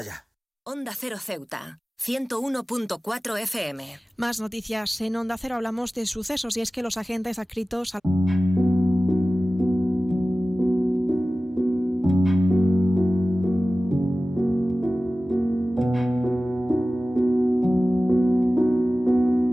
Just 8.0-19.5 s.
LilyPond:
\new Staff \with { instrumentName = "Grand piano" } { \time 4/4 \key b \major \tempo 4 = 64 fis,8 <b fis'>8 <dis' fis'>8 <b fis'>8 fis8 <b fis'>8 <dis' fis'>8 <b fis'>8 | fis,8 <ais fis'>8 <e' fis'>8 <ais fis'>8 cis8 <ais fis'>8 <e' fis'>8 <ais fis'>8 | b,8 <b fis'>8 <dis' fis'>8 <b fis'>8 fis8 <b fis'>8 <dis' fis'>8 <b fis'>8 | }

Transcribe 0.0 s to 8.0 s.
ya. Onda Cero Ceuta, 101.4 FM. Más noticias en Onda Cero hablamos de sucesos y es que los agentes adscritos a